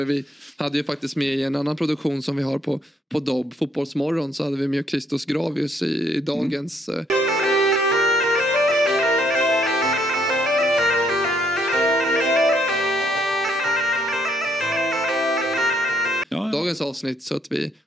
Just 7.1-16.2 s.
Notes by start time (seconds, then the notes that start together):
Already playing: G2 E3 C4 G4
7.12 C5
7.26 G2 E3 C4 G4 A4
7.40 E3 C4 G4 C5
7.44 G2
7.72 C4 G4 A4
7.77 E3
7.90 G2 D3 A#3 F4 A#4
8.20 G2 D3 A#3 F4 A#4 C5
8.35 D3 A#3 F4 C5 D5
8.39 G2 C5
8.54 D5
8.68 D3 A#3 F4 D5 E5
8.85 G2 E3 C4 E4 G4
8.99 A#4 C5
9.17 G2 E3 C4 E4 C5
9.30 E4 C5 D5
9.35 G2 E3 C4 C5
9.50 A4
9.63 C4 E4 G4 D5
9.67 E3
9.81 A2 D3 C4 F4 A4
9.94 C5
9.98 A4
10.10 A2 D3 C5
10.14 C4 F4 A4
10.28 A2 D3 C4 F4 C5
10.46 D5
10.58 C4 F4 D5 E5
10.63 D3 D5
10.76 G2 D3 A#3 F4 A#4
10.90 A#4 C5
11.08 G2 D3 A#3 F4 G4
11.25 G2 D3 A#3 F4
11.56 D3 A#3 F4 G4
11.69 G2 C5
11.73 E3 C4 E4 A#4
12.00 G2 C5
12.04 E3 C4 E4 A#4
12.16 D5
12.20 G2 E3 C4 E4 C5
12.36 D5
12.49 E4 C5 E5
12.53 E3 C4
12.68 G2 D3 A#3 D4 G4
12.99 G2 D3 A#3 D4
13.16 G2 D3 A#3 D4
13.45 A#3 D4 A4
13.49 D3 G4
13.60 G2 C5
13.64 D3 A#3 D4 A#4
13.77 A#4 C5
13.93 G2 D3 A#4 C5
13.97 A#3 D4
14.08 D4 C5 D5
14.13 G2 D3 A#3
14.25 D5 E5
14.41 D4 D5 E5
14.46 D3 A#3
14.60 A2 E3 C4 E4 C5
14.72 D5
14.76 C5
14.91 A2 E3 C4 E4 A4
15.05 C4 E4 C5
15.09 A2 E3 G4
15.37 C4 E4 G4 A4
15.43 E3
15.54 G2 D3 A#3 F4 A#4 C5
15.70 A#4 C5
15.85 G2 D3 C5
15.89 A#3 F4 A#4
16.04 G2 D3 A#3 F4 C5